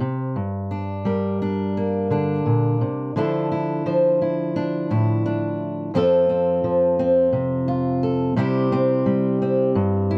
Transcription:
0.00 0.35 C3 medium
0.00 1.06 G4 soft
0.36 2.45 G2 soft
0.71 1.41 D4 soft
1.05 3.11 G3 soft
1.05 3.11 A#4 soft
1.42 2.10 D4 soft
1.77 3.16 A#3 soft
2.10 2.80 D3 soft
2.10 3.16 D4 soft
2.46 2.80 A#2 soft
2.81 3.15 C3 soft
3.16 5.90 D3 medium
3.16 3.85 F3 soft
3.16 4.55 D4 soft
3.16 3.50 E4 soft
3.16 3.86 A4 soft
3.52 4.20 E4 soft
3.86 5.94 F3 medium
3.86 5.90 C5 soft
4.22 4.90 E4 soft
4.56 5.24 D4 soft
4.90 5.90 A2 medium
4.90 5.90 E4 soft
5.26 5.90 D4 soft
5.94 8.37 F2 medium
5.94 6.63 F3 medium
5.94 6.29 C4 medium
5.94 7.67 F4 medium
5.94 8.02 A4 medium
6.29 6.99 C4 soft
6.64 8.37 F3 medium
6.99 8.33 C4 medium
7.33 8.35 C3 medium
7.68 8.33 F4 medium
8.03 8.33 A4 medium
8.36 9.75 C3 medium
8.36 9.05 G3 medium
8.36 8.71 C4 medium
8.36 10.09 E4 medium
8.36 10.17 G4 medium
8.72 9.41 C4 medium
9.06 10.17 G3 medium
9.42 10.17 C4 medium
9.75 10.17 G2 medium
10.11 10.17 E4 medium

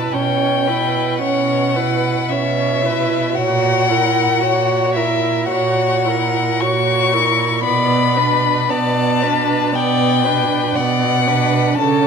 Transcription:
0.00 0.14 E4 soft
0.00 0.16 B4 soft
0.00 0.14 A5 medium
0.12 1.09 B2 soft
0.12 0.70 C#4 soft
0.12 0.69 C#5 soft
0.12 1.19 G5 soft
0.67 1.21 E4 soft
0.67 1.21 B4 soft
1.20 2.17 B2 soft
1.20 1.77 C#4 soft
1.20 1.78 C#5 soft
1.20 2.30 F#5 soft
1.75 2.31 E4 soft
1.75 2.34 B4 soft
2.29 3.24 B2 soft
2.29 2.84 C#4 soft
2.29 2.87 C#5 soft
2.29 3.36 E5 soft
2.82 3.35 E4 soft
2.82 3.37 B4 soft
3.35 4.29 A#2 soft
3.35 3.90 F#4 soft
3.35 3.93 C#5 soft
3.35 4.93 F#5 medium
3.89 4.42 E4 soft
3.89 4.44 A#4 soft
4.41 5.37 A#2 soft
4.41 4.97 F#4 soft
4.41 4.97 C#5 soft
4.94 5.48 E4 soft
4.94 5.48 A#4 soft
4.94 5.47 E5 medium
5.48 6.48 A#2 soft
5.48 6.07 F#4 soft
5.48 6.09 C#5 soft
5.48 6.62 F#5 medium
6.05 6.63 E4 soft
6.05 6.63 A#4 soft
6.60 7.55 A#2 soft
6.60 7.15 F#4 soft
6.60 7.15 C#5 soft
6.60 7.64 C#6 medium
7.13 7.63 E4 soft
7.13 7.65 A#4 soft
7.64 8.59 B2 soft
7.64 8.18 B3 soft
7.64 8.18 D5 soft
7.64 8.71 B5 medium
8.16 8.72 D4 soft
8.16 8.71 B4 soft
8.70 9.64 B2 soft
8.70 9.25 B3 soft
8.70 9.24 D5 soft
8.70 9.77 A5 medium
9.22 9.75 D4 soft
9.22 9.74 B4 soft
9.75 10.66 B2 soft
9.75 10.28 B3 soft
9.75 10.26 D5 soft
9.75 10.77 G5 medium
10.24 10.79 D4 soft
10.24 10.76 B4 soft
10.75 11.67 B2 medium
10.75 11.28 B3 soft
10.75 11.29 D5 soft
10.75 11.78 F#5 medium
11.27 11.79 D4 soft
11.27 11.79 B4 soft
11.79 12.06 C#3 soft
11.79 12.06 C#4 soft
11.79 12.06 A4 soft
11.79 12.06 A5 medium

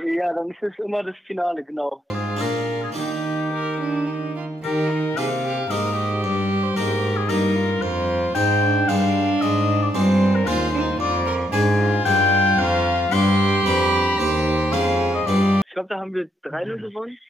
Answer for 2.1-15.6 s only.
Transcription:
2.10 2.37 G#2 soft
2.10 2.43 G#2 medium
2.10 2.37 C4 soft
2.10 2.37 F4 soft
2.10 2.97 F4 medium
2.10 2.39 G#4 soft
2.15 2.42 G#4 medium
2.37 2.93 D4 soft
2.37 2.94 F4 soft
2.37 2.95 G#4 soft
2.41 2.93 A#2 soft
2.41 2.96 A#2 soft
2.41 2.83 A#4 medium
2.83 2.90 G#4 medium
2.92 4.57 A#3 soft
2.92 4.58 D#4 soft
2.92 4.59 G4 soft
2.96 4.39 D#3 soft
2.96 4.40 D#3 medium
2.96 3.47 D#4 medium
2.96 4.33 G4 medium
3.53 3.79 A#4 medium
3.80 4.09 D4 medium
4.07 4.36 D#4 soft
4.36 4.44 F4 soft
4.63 5.14 D#3 medium
4.63 5.14 D#3 soft
4.63 4.92 G4 medium
4.63 5.19 A#4 medium
4.90 5.17 D#4 medium
5.17 5.67 C3 medium
5.17 5.70 C3 medium
5.17 5.56 A#3 soft
5.17 5.56 D#4 soft
5.17 5.56 G4 soft
5.17 5.25 G#4 medium
5.17 5.72 F5 medium
5.45 5.70 G4 medium
5.70 6.20 G#2 soft
5.70 6.25 G#2 medium
5.70 6.09 A#3 soft
5.70 6.09 D#4 soft
5.70 6.09 G4 soft
5.70 5.96 A#4 medium
5.70 6.23 D#5 medium
5.96 7.26 G4 medium
6.23 6.76 G2 medium
6.23 6.73 G2 medium
6.23 6.65 D5 medium
6.64 6.76 C5 medium
6.76 7.25 G#2 medium
6.76 7.31 G#2 medium
6.76 7.15 A#3 soft
6.76 7.15 D#4 soft
6.76 7.15 G4 soft
6.76 7.18 A#4 medium
7.17 7.31 G#4 medium
7.29 7.81 G2 medium
7.29 7.78 G2 medium
7.29 7.67 A#3 soft
7.29 7.57 D#4 medium
7.29 7.68 D#4 soft
7.29 7.68 G4 soft
7.29 7.83 A#4 medium
7.56 8.36 F4 medium
7.82 8.34 F2 medium
7.82 8.31 F2 medium
7.82 8.34 C5 medium
8.35 8.88 G#2 medium
8.35 8.85 G#2 medium
8.35 8.74 G#3 soft
8.35 8.74 C4 soft
8.35 8.64 D#4 medium
8.35 8.74 G#4 medium
8.35 8.90 G5 loud
8.62 9.96 D4 medium
8.89 9.38 G2 medium
8.89 9.41 G2 medium
8.89 9.27 G#3 soft
8.89 9.27 C4 soft
8.89 9.28 G#4 soft
8.89 9.43 F5 medium
9.41 9.93 G#2 medium
9.41 9.91 G#2 medium
9.41 9.93 G#3 medium
9.41 9.81 D#5 medium
9.82 9.88 D5 medium
9.94 10.43 G2 medium
9.94 10.49 G2 medium
9.94 10.33 G#3 medium
9.94 10.46 C4 medium
9.94 10.33 F4 soft
9.94 10.33 G#4 medium
9.94 10.37 C5 medium
10.35 10.49 A#4 medium
10.47 10.96 D#2 medium
10.47 10.99 D#2 medium
10.47 10.85 G#3 medium
10.47 10.73 F4 medium
10.47 10.85 F4 medium
10.47 10.86 G#4 medium
10.47 11.00 C5 loud
10.74 10.99 D#4 medium
10.99 11.52 F2 medium
10.99 11.49 F2 medium
10.99 11.25 F4 medium
10.99 11.34 D5 loud
11.26 11.34 A#4 medium
11.52 12.05 G#2 medium
11.52 12.02 G#2 medium
11.52 11.91 G#3 medium
11.52 11.91 D4 medium
11.52 11.60 G#4 medium
11.52 11.92 G#4 medium
11.52 12.02 G#5 loud
11.78 13.09 F4 medium
12.05 12.55 G2 medium
12.05 12.58 G2 medium
12.05 12.44 G#3 medium
12.05 12.44 D4 soft
12.05 12.45 G#4 medium
12.05 12.61 G5 loud
12.59 13.08 F2 medium
12.59 13.11 F2 medium
12.59 13.15 F5 loud
13.12 13.61 G2 medium
13.12 13.65 G2 medium
13.12 13.50 B3 medium
13.12 13.51 D4 medium
13.12 13.51 G4 medium
13.12 14.74 G4 loud
13.12 13.68 C6 loud
13.66 14.18 F2 medium
13.66 14.15 F2 medium
13.66 14.04 B3 medium
13.66 14.05 D4 medium
13.66 14.05 G4 medium
13.66 14.21 B5 loud
14.19 14.74 D#2 medium
14.19 14.69 D#2 medium
14.19 14.69 C4 soft
14.19 14.70 G4 medium
14.19 14.74 C5 loud
14.72 15.26 F2 medium
14.72 15.23 F2 medium
14.72 15.23 G#3 medium
14.72 15.23 C#4 medium
14.72 15.24 F4 medium
14.72 15.26 G#4 medium
14.72 15.13 F5 loud
15.14 15.28 D#5 medium
15.26 15.62 G2 medium
15.26 15.62 B3 soft
15.26 15.62 F4 soft
15.26 15.62 G4 medium
15.26 15.62 D5 medium

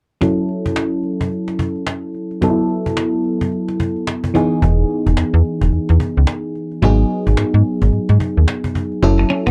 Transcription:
0.21 2.38 F#3 medium
0.21 2.38 C#4 medium
0.21 2.38 E4 medium
0.21 2.39 A4 medium
0.21 cajon bass loud
0.49 cajon slap soft
0.66 cajon bass medium
0.76 cajon slap loud
0.76 cajon slap medium
1.03 cajon slap soft
1.21 cajon bass medium
1.31 cajon slap soft
1.48 cajon slap medium
1.59 cajon bass loud
1.76 cajon slap soft
1.87 cajon slap loud
1.87 cajon slap medium
2.14 cajon slap soft
2.31 cajon slap soft
2.41 4.31 F#3 medium
2.41 4.31 B3 medium
2.41 2.50 D#4 soft
2.41 4.32 A4 medium
2.41 cajon bass loud
2.50 4.35 E4 medium
2.70 cajon slap soft
2.86 cajon bass medium
2.97 cajon slap loud
2.97 cajon slap medium
3.24 cajon slap soft
3.41 cajon bass medium
3.68 cajon slap medium
3.80 cajon bass loud
3.96 cajon slap soft
4.07 cajon slap loud
4.07 cajon slap medium
4.24 cajon bass medium
4.34 6.50 E3 medium
4.34 6.51 B3 medium
4.34 6.51 D#4 medium
4.34 6.52 G#4 medium
4.34 cajon bass medium
4.52 cajon slap soft
4.62 4.84 E1 loud
4.62 cajon bass loud
4.90 cajon slap soft
5.07 5.15 E1 loud
5.07 cajon bass medium
5.17 5.24 E2 medium
5.17 cajon slap loud
5.17 cajon slap medium
5.34 5.43 E2 loud
5.45 cajon slap soft
5.61 5.70 E1 medium
5.61 cajon bass medium
5.73 5.79 E2 soft
5.89 5.98 E2 medium
5.89 cajon slap medium
6.00 cajon bass medium
6.17 6.26 C#2 loud
6.17 cajon slap soft
6.27 cajon slap loud
6.27 cajon slap medium
6.55 cajon slap soft
6.71 cajon slap soft
6.82 7.05 G#1 loud
6.82 8.98 F#3 medium
6.82 8.99 B3 medium
6.82 8.99 D#4 medium
6.82 9.00 G#4 medium
6.82 cajon bass loud
7.10 cajon slap soft
7.27 7.36 G#1 medium
7.27 cajon bass medium
7.37 7.44 G#2 soft
7.37 cajon slap loud
7.37 cajon slap medium
7.54 7.63 G#2 loud
7.65 cajon slap soft
7.82 7.91 G#1 loud
7.82 cajon bass medium
7.93 7.99 G#2 soft
8.09 8.18 G#2 loud
8.09 cajon slap medium
8.20 cajon bass loud
8.37 8.46 D#2 medium
8.48 cajon slap loud
8.48 cajon slap medium
8.64 cajon bass medium
8.75 cajon bass medium
8.92 cajon slap soft
9.03 9.25 F#1 loud
9.03 9.51 F#3 medium
9.03 9.51 C#4 medium
9.03 9.51 E4 medium
9.03 9.51 A4 medium
9.03 cajon bass loud
9.19 muted clean electric guitar stroke soft
9.30 9.43 C#4 medium
9.47 9.51 E1 medium
9.47 9.51 B3 medium
9.47 cajon bass medium

